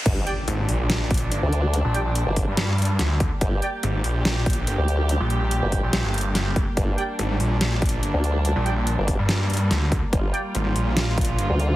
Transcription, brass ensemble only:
\new Staff \with { instrumentName = "Brass ensemble" } { \time 4/4 \key g \phrygian \tempo 4 = 143 r8 <g' d'' g''>8 r2. | r8 <g' d'' g''>8 r2. | r8 <g' d'' g''>8 r2. | r1 |
r8 <g' d'' g''>8 r2. | r8 <g' d'' g''>8 r2. | r8 <g' d'' g''>8 r2. | }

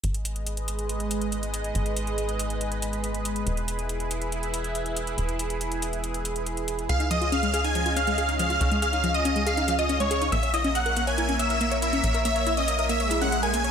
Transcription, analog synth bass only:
\new Staff \with { instrumentName = "Analog synth bass" } { \clef bass \time 4/4 \key gis \minor \tempo 4 = 140 gis,,1 | gis,,1 | e,,1 | e,,1 |
cis,1 | cis,1 | ais,,1 | ais,,1 | }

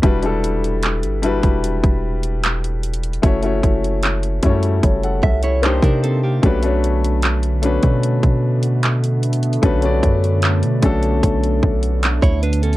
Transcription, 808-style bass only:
\new Staff \with { instrumentName = "808-style bass" } { \clef bass \time 4/4 \key b \minor \tempo 4 = 75 e,,4~ e,,16 g,,8 e,,8 e,,4.~ e,,16 | fis,,8 fis,,4 fis,8 fis,,8 c,8. c8. | b,,4.~ b,,16 b,8 b,4.~ b,16 | b,,8 fis,8. b,16 b,,8 b,,8 b,,8. d,8. | }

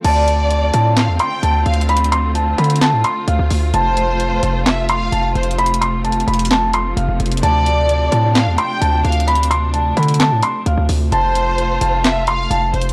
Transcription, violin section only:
\new Staff \with { instrumentName = "Violin section" } { \time 4/4 \key d \minor \tempo 4 = 130 d''2 f''8 g''4 f''8 | r1 | c''2 e''8 f''4 c''8 | r1 |
d''2 f''8 g''4 f''8 | r1 | c''2 e''8 f''4 c''8 | }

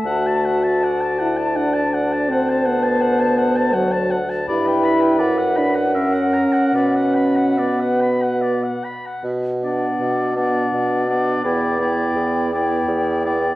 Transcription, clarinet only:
\new Staff \with { instrumentName = "Clarinet" } { \time 3/4 \key d \major \tempo 4 = 82 e''4 d''2 | c''2~ c''8 r8 | \key b \minor b'2 ais'4 | b'2~ b'8 r8 |
r8 d'4 d'4 d'8 | e'8 e'4 e'4 e'8 | }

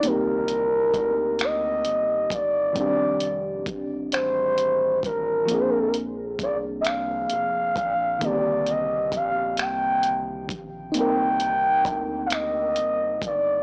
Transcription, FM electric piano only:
\new Staff \with { instrumentName = "FM electric piano" } { \time 6/8 \key c \minor \tempo 4. = 44 <bes c' ees' g'>2. | <ees g c' d' g'>2. | <f bes c' d' aes'>2. | <d ees bes c' g'>2. |
<bes c' ees' bes'>2. | }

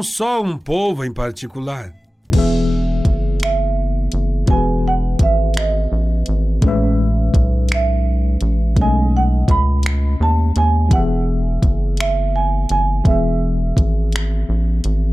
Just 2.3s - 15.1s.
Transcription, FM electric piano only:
\new Staff \with { instrumentName = "FM electric piano" } { \time 6/8 \key e \major \tempo 4. = 56 <e b gis' e''>2. | <e b fis' gis' b'>2. | <a, gis cis' b' e''>2. | <b, gis a cis' dis''>2. |
<e b g' gis' e''>2. | <e b gis' e''>2. | }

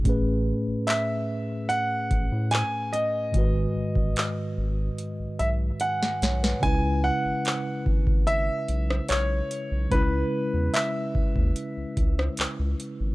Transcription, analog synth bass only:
\new Staff \with { instrumentName = "Analog synth bass" } { \clef bass \time 4/4 \key cis \minor \tempo 4 = 73 a,,8. a,,16 r4. a,,16 a,8 r8. | gis,,8 a,,16 a,,16 r8 gis,,8 r16 b,,16 b,,8 r8 b,,8 | cis,8. gis,,16 r8 gis,,4 b,,8 b,,8 r16 b,,16 | cis,8 r16 e,16 r8 dis,16 dis,16 r16 cis,16 cis,8 cis,16 cis,16 r16 gis,,16 | }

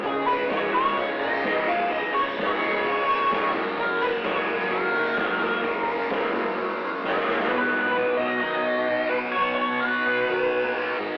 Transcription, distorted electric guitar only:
\new Staff \with { instrumentName = "Distorted electric guitar" } { \clef bass \time 4/4 \key b \lydian \tempo 4 = 129 cis8 gis8 eis8 gis8 eis'8 cis'8 eis8 gis8 | cis8 gis8 eis8 gis8 eis'8 cis'8 eis8 fis,8 | fis,8 ais8 fis8 ais8 fis'8 cis'8 fis8 ais8 | fis,8 ais8 fis8 ais8 fis'8 cis'8 fis8 ais8 |
<b, fis b>4 <b, fis b>8 <fis b>8 <b, fis b>4 <b, fis b>8 <fis b>8 | <b, fis b>4 <b, fis b>8 <fis b>8 <b, fis b>4 <b, fis b>8 <gis, dis gis>8 | }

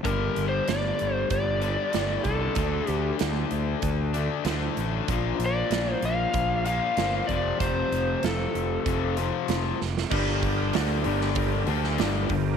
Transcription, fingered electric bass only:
\new Staff \with { instrumentName = "Fingered electric bass" } { \clef bass \time 4/4 \key g \minor \tempo 4 = 95 g,,8 g,,8 g,,8 g,,8 g,,4 g,,8 c,8 | d,8 d,8 d,8 d,8 d,4 d,8 a,,8 | bes,,8 bes,,8 bes,,8 bes,,8 bes,,4 g,,8 f,,8 | f,,8 f,,8 f,,8 f,,8 f,,4 f,,8 f,,8 |
g,,4 d,8 g,,4 d,8 g,,8 g,,8 | }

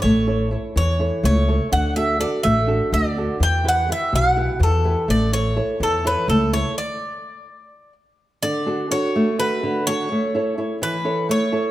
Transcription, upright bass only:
\new Staff \with { instrumentName = "Upright bass" } { \clef bass \time 7/8 \key d \major \tempo 4 = 125 a,,4. e,4 cis,4 | d,4. a,,4 d,4 | e,4. b,,4 e,4 | a,,4. e,4 cis,4 |
r2. r8 | r2. r8 | r2. r8 | }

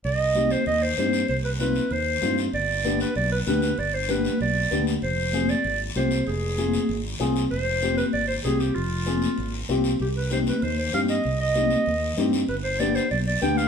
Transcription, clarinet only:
\new Staff \with { instrumentName = "Clarinet" } { \time 4/4 \key c \minor \tempo 4 = 193 ees''4. c''8 ees''8 c''8 c''4 | c''8 b'8 b'4 c''4. r8 | d''4. b'8 d''8 b'8 b'4 | d''8 c''8 b'4 d''4. r8 |
c''4. d''4 r8 c''4 | aes'2~ aes'8 r4. | c''4. b'8 d''8 c''8 aes'8 g'8 | f'2. r4 |
g'8 b'8 c''8 b'8 c''8 c''8 f''8 ees''8~ | ees''8 ees''2. r8 | b'8 c''8 d''8 c''8 d''8 d''8 g''8 f''8 | }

